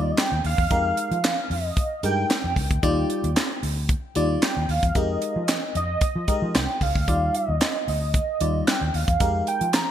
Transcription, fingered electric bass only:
0.00 0.11 D#2 medium
0.32 0.41 D#2 medium
0.44 0.55 D#2 medium
0.58 0.68 E2 medium
0.71 0.91 F2 loud
1.11 1.31 F3 medium
1.50 1.70 F2 medium
2.03 2.23 G2 medium
2.44 2.53 F2 medium
2.56 2.67 C#2 medium
2.71 2.80 D2 medium
2.83 3.03 D#2 medium
3.24 3.33 D#2 loud
3.63 3.93 D2 medium
4.16 4.36 D#2 loud
4.57 4.66 D#2 medium
4.69 4.79 D#2 loud
4.83 4.92 E2 medium
4.95 5.15 F2 loud
5.36 5.56 F3 loud
5.75 5.95 F2 medium
6.16 6.25 F3 medium
6.42 6.52 F3 loud
6.55 6.65 C2 medium
6.81 6.92 C#2 medium
6.95 7.05 D2 medium
7.08 7.28 D#2 loud
7.49 7.58 D#2 loud
7.88 8.18 D2 medium
8.41 8.61 D#2 medium
8.81 8.91 D#2 medium
8.94 9.04 D#2 medium
9.08 9.17 E2 medium
9.20 9.40 F2 medium
9.61 9.81 F3 medium

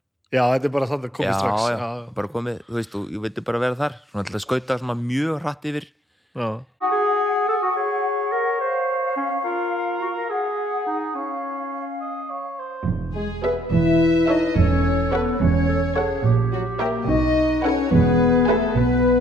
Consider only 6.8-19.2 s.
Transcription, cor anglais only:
6.80 7.72 G#4 medium
7.76 9.41 C#5 medium
9.44 10.31 A#4 soft
10.30 11.15 G#4 soft
11.15 11.84 C#5 soft
12.01 12.31 D#5 soft
12.30 12.60 C#5 soft
12.59 12.87 C5 soft

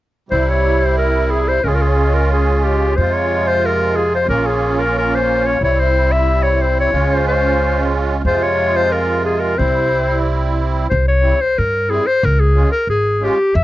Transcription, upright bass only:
0.32 1.61 C2 medium
1.64 2.93 C#2 medium
2.98 4.26 F2 medium
4.29 5.58 A#1 medium
5.61 6.91 C2 medium
6.93 8.23 C#2 medium
8.25 9.55 F2 medium
9.59 10.88 C2 medium
10.92 11.31 C2 medium
11.58 11.97 G2 medium
12.23 12.62 C#2 loud
12.87 13.27 G#1 medium
13.55 13.63 F2 loud

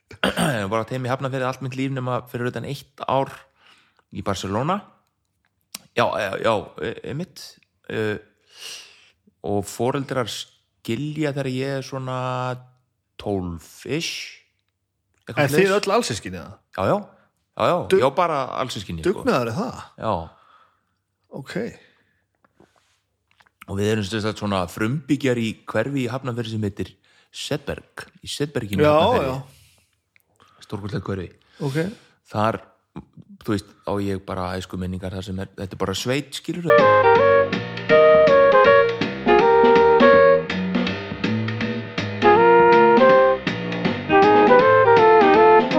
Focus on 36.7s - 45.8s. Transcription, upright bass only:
36.78 37.14 G#1 medium
37.16 37.52 G1 medium
37.52 37.89 A#1 medium
37.90 38.26 C2 medium
38.27 38.50 C#2 medium
38.53 muted upright bass stroke soft
38.65 39.00 A#1 medium
39.01 39.37 C2 medium
39.39 39.75 C#2 medium
39.76 40.12 D#2 medium
40.13 40.49 E2 medium
40.50 40.86 F#2 medium
40.86 41.23 G2 medium
41.24 41.60 A2 medium
41.60 41.84 A#2 medium
41.85 muted upright bass stroke soft
41.98 42.34 G#2 medium
42.35 42.71 F2 medium
42.72 43.09 D2 medium
43.09 43.46 C2 medium
43.46 43.83 A#1 medium
43.85 44.21 G1 medium
44.22 44.58 G#1 medium
44.59 44.95 A1 medium
44.97 45.33 C2 medium
45.34 45.70 D#2 medium
45.71 45.79 F2 medium

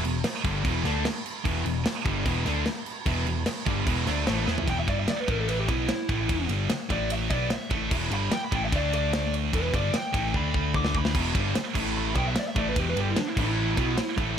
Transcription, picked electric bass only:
0.04 0.23 E1 medium
0.24 muted picked electric bass stroke soft
0.45 0.63 G1 loud
0.65 0.84 E1 medium
0.84 1.03 D2 medium
1.45 1.64 E1 loud
1.65 1.84 E1 medium
1.87 muted picked electric bass stroke soft
2.06 2.24 G1 loud
2.26 2.45 E1 medium
2.46 2.65 D2 loud
3.06 3.25 E1 medium
3.27 3.45 E1 medium
3.47 muted picked electric bass stroke soft
3.67 3.86 G1 loud
3.87 4.06 E1 medium
4.08 4.26 D2 medium
4.28 4.46 A1 medium
4.48 4.66 E2 loud
4.68 4.86 E1 medium
4.88 5.07 G1 medium
5.09 muted picked electric bass stroke soft
5.29 5.66 A1 medium
5.69 5.88 B1 medium
6.09 6.28 A1 medium
6.30 6.48 E1 medium
6.49 6.68 G1 medium
6.70 muted picked electric bass stroke soft
6.90 7.28 A1 medium
7.31 7.50 B1 medium
7.71 7.90 A1 medium
7.91 8.10 E1 medium
8.11 8.30 G1 medium
8.31 muted picked electric bass stroke soft
8.52 8.71 A1 loud
8.72 9.49 D2 medium
9.54 9.72 E1 medium
9.74 9.92 G1 medium
9.93 muted picked electric bass stroke soft
10.14 10.33 A1 medium
10.34 11.11 D2 medium
11.15 11.34 E1 medium
11.35 11.54 G1 medium
11.56 muted picked electric bass stroke soft
11.76 12.13 A1 loud
12.15 12.34 B1 medium
12.56 12.75 A1 medium
12.76 12.95 E1 medium
12.96 13.15 G1 loud
13.17 muted picked electric bass stroke soft
13.37 13.74 A1 loud
13.78 13.96 B1 medium
14.18 14.36 A1 loud

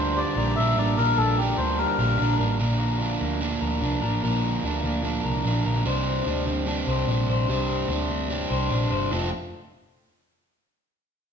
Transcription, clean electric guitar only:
0.00 0.96 A#2 medium
0.00 0.57 D4 medium
0.00 0.37 A#4 medium
0.17 1.77 G3 medium
0.37 0.77 A#4 medium
0.58 1.17 D4 medium
0.78 0.97 A#4 medium
0.97 2.58 A#2 medium
0.97 1.37 A#4 medium
1.18 1.58 D4 medium
1.38 1.98 A#4 medium
1.58 2.19 D4 medium
1.78 2.64 G3 medium
1.98 2.39 A#4 medium
2.20 3.00 D4 medium
2.39 2.59 A#4 medium
2.59 4.22 A#2 medium
2.59 3.60 A#4 medium
2.79 3.19 A#3 medium
3.00 3.41 D4 medium
3.20 4.41 A#3 medium
3.41 3.82 D4 medium
3.61 4.01 A#4 medium
3.82 4.63 D4 medium
4.02 4.22 A#4 medium
4.23 5.86 A#2 medium
4.23 5.23 A#4 medium
4.43 4.83 A#3 medium
4.63 5.04 D4 medium
4.84 5.90 A#3 medium
5.04 5.44 D4 medium
5.24 5.64 A#4 medium
5.44 6.09 D4 medium
5.66 5.86 A#4 medium
5.86 7.48 C3 medium
5.86 6.87 C5 medium
6.06 6.47 C4 medium
6.27 6.66 D4 medium
6.47 7.69 C4 medium
6.68 7.07 D4 medium
6.88 7.29 C5 medium
7.08 7.89 D4 medium
7.29 7.49 C5 medium
7.49 9.12 C3 medium
7.49 8.50 C5 medium
7.70 8.10 C4 medium
7.90 8.29 D4 medium
8.10 9.11 C4 medium
8.30 8.69 D4 medium
8.50 8.91 C5 medium
8.70 9.12 D4 medium
8.91 9.12 C5 medium
9.10 9.27 F3 medium
9.10 9.28 C4 medium
9.10 9.28 F4 medium
9.10 9.29 A4 medium

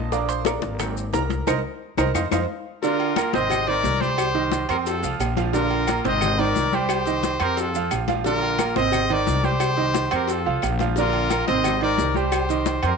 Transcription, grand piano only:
0.12 0.76 F3 medium
0.12 0.76 A#3 medium
0.12 0.77 D4 medium
0.12 0.28 D5 medium
0.12 0.28 F5 medium
0.12 0.28 A#5 medium
0.12 0.28 D6 loud
0.29 0.45 C5 medium
0.29 0.45 C6 loud
0.46 0.93 D5 medium
0.46 0.93 F5 medium
0.46 0.93 A#5 medium
0.46 0.93 D6 medium
0.80 1.02 F#3 medium
0.80 1.02 A#3 soft
0.80 1.02 C4 medium
1.13 1.45 A#4 medium
1.13 1.45 A#5 medium
1.47 1.58 A#4 loud
1.47 1.58 C5 loud
1.47 1.58 D#5 loud
1.98 2.09 A#4 loud
1.98 2.09 C5 loud
1.98 2.09 D#5 loud
2.15 2.26 C5 medium
2.15 2.26 D#5 loud
2.15 2.26 F5 loud
2.32 2.43 C5 loud
2.32 2.43 D#5 medium
2.32 2.43 F5 loud
2.84 3.11 D3 medium
2.84 3.12 D4 medium
2.84 3.12 D5 medium
3.17 3.31 A#3 medium
3.17 3.31 A#4 medium
3.17 3.31 A#5 medium
3.34 3.62 C3 medium
3.34 3.62 C4 medium
3.34 3.62 C5 medium
3.67 3.96 D#3 medium
3.67 3.95 D#4 medium
3.67 3.96 C5 medium
4.01 4.29 G3 medium
4.01 4.29 G4 medium
4.01 4.29 G5 medium
4.35 4.63 D#3 medium
4.35 4.63 D#4 medium
4.35 4.63 D#5 medium
4.69 4.97 C4 medium
4.69 4.97 C5 medium
4.69 4.97 C6 medium
5.03 5.31 F3 medium
5.03 5.31 F4 medium
5.03 5.32 F5 medium
5.37 5.51 F3 medium
5.37 5.51 F4 medium
5.37 5.51 F5 medium
5.53 5.81 D3 medium
5.53 5.82 D4 medium
5.53 5.82 D5 medium
5.87 6.01 A#3 medium
5.87 6.02 A#4 medium
5.87 6.02 A#5 medium
6.05 6.33 C3 loud
6.05 6.33 C4 medium
6.05 6.33 C5 loud
6.39 6.67 D#3 medium
6.39 6.67 D#4 medium
6.39 6.67 C5 medium
6.73 7.01 G3 medium
6.73 7.01 G4 medium
6.73 7.01 G5 medium
7.07 7.35 D#3 medium
7.07 7.35 D#4 medium
7.07 7.35 D#5 medium
7.41 7.69 C4 medium
7.41 7.69 C5 medium
7.41 7.69 C6 medium
7.76 8.03 F3 medium
7.76 8.03 F4 medium
7.76 8.03 F5 medium
8.08 8.22 F3 medium
8.08 8.22 F4 medium
8.08 8.22 F5 medium
8.26 8.53 D3 medium
8.26 8.53 D4 medium
8.26 8.54 D5 medium
8.59 8.73 A#3 medium
8.59 8.74 A#4 medium
8.59 8.74 A#5 medium
8.76 9.04 C3 medium
8.76 9.04 C4 medium
8.76 9.04 C5 loud
9.10 9.38 D#3 medium
9.10 9.38 D#4 medium
9.10 9.38 C5 medium
9.44 9.72 G3 medium
9.44 9.72 G4 medium
9.44 9.72 G5 medium
9.77 10.06 D#3 medium
9.77 10.05 D#4 medium
9.77 10.06 D#5 medium
10.11 10.40 C4 medium
10.11 10.39 C5 medium
10.11 10.40 C6 medium
10.46 10.74 F3 medium
10.46 10.74 F4 medium
10.46 10.74 F5 medium
10.81 10.94 F3 medium
10.81 10.94 F4 medium
10.81 10.95 F5 medium
10.98 11.25 D3 medium
10.98 11.25 D4 medium
10.98 11.25 D5 medium
11.32 11.46 A#3 medium
11.32 11.46 A#4 medium
11.32 11.46 A#5 medium
11.48 11.76 C3 medium
11.48 11.76 C4 medium
11.48 11.76 C5 loud
11.82 12.10 D#3 medium
11.82 12.10 D#4 medium
11.82 12.10 C5 medium
12.15 12.43 G3 medium
12.15 12.43 G4 medium
12.15 12.43 G5 medium
12.50 12.77 D#3 medium
12.50 12.78 D#4 medium
12.50 12.77 D#5 medium
12.83 12.97 C4 medium
12.83 12.97 C5 medium
12.83 12.97 C6 medium

